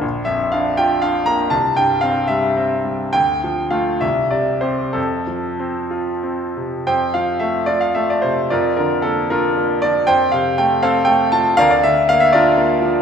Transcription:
X:1
M:6/8
L:1/16
Q:3/8=76
K:F
V:1 name="Grand piano"
z2 e2 f2 g2 f2 b2 | a2 g2 f2 e6 | g4 f2 e2 d2 c2 | A6 z6 |
[cg]2 f2 e2 d f e d c2 | [FBd]2 B2 A2 [DFB]4 d2 | [cg]2 f2 g2 [Acf]2 g2 a2 | [Bdf] d e2 f e [FBd]4 z2 |]
V:2 name="Grand piano" clef=bass
B,,,2 F,,2 D2 F2 D2 B,2 | C,,2 G,,2 C2 G,2 C2 G,2 | D,,2 F,2 [A,F]2 C,,2 C,2 [CG]2 | F,,2 F,2 C2 F2 C2 C,2 |
F,,2 F,2 A,2 F2 A,2 C,2 | F,,2 D,2 B,4 B,2 F,2 | F,,2 C,2 A,2 C2 A,2 F,2 | D,,2 D,2 B,2 D2 B,2 F,2 |]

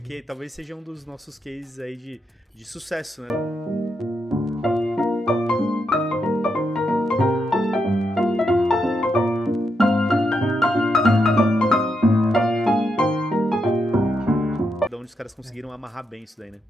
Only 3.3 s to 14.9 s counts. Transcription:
X:1
M:4/4
L:1/16
Q:"Swing" 1/4=186
K:Eb
V:1 name="Upright piano"
[Be]12- [Be]2 z2 | [K:Bb] [Fdf]4 [Bfb]4 [dd']2 [cc']4- [cc'] d' | [ee']2 [cc']2 [Bb]2 [dd']2 [cc']2 [Bb]2 [Bb]2 [cc']2 | [Bgb]4 [Aa]2 [G=eg]6 [Ff]2 [=Ee]2 |
[Ff]2 [Afa]4 [cc']2 [dbd']4 z4 | [K:Eb] [fc'f']4 [ff']2 [gg']4 [fc'f']4 [ee']2 | [ff']2 [ee']2 [dd']2 [cc']2 [ec'e']8 | [Fdf]4 [Afa]4 [cgc']4 [Bb]2 [Aa]2 |
[Geg]12- [Geg]2 d2 |]
V:2 name="Upright piano" clef=bass
E,4 [G,B,E]4 B,,4 [D,,D,]4 | [K:Bb] B,,4 [F,B,D]4 B,,4 [_A,B,D]4 | E,4 [G,B,E]4 E,4 [_G,B,E]4 | C,4 [G,B,=E]4 G,,4 [G,B,E]4 |
F,,4 [F,CE]4 B,,4 [F,B,D]4 | [K:Eb] [A,,C]4 [B,,D]4 [C,E]4 [B,,D]4 | [=A,,,=A,,]4 [A,,,A,,]4 [^F,CE]4 [A,,,A,,]4 | B,,4 [A,B,D]4 E,4 [G,B,E]4 |
B,,4 [C,,C,]4 [D,,D,]4 [F,,F,]4 |]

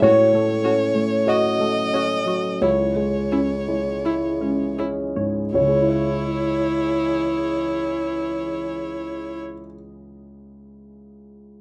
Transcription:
X:1
M:4/4
L:1/16
Q:1/4=39
K:C#m
V:1 name="Violin"
c4 d4 c6 z2 | c16 |]
V:2 name="Ambient pad"
[F,CA]8 [E,Gd]8 | [E,Gd]16 |]
V:3 name="Synth pluck"
F A A c F A c F E z C E E C G c | z16 |]
V:4 name="Viola"
F2 F2 F2 F2 E2 E2 E2 E2 | E16 |]
V:5 name="Grand piano"
c4 d4 c6 z2 | [C,,C,G,CEc]16 |]
V:6 name="Grand piano"
A,, A, C A, F A, C F, C,, G, C G, E G, C G,, | z16 |]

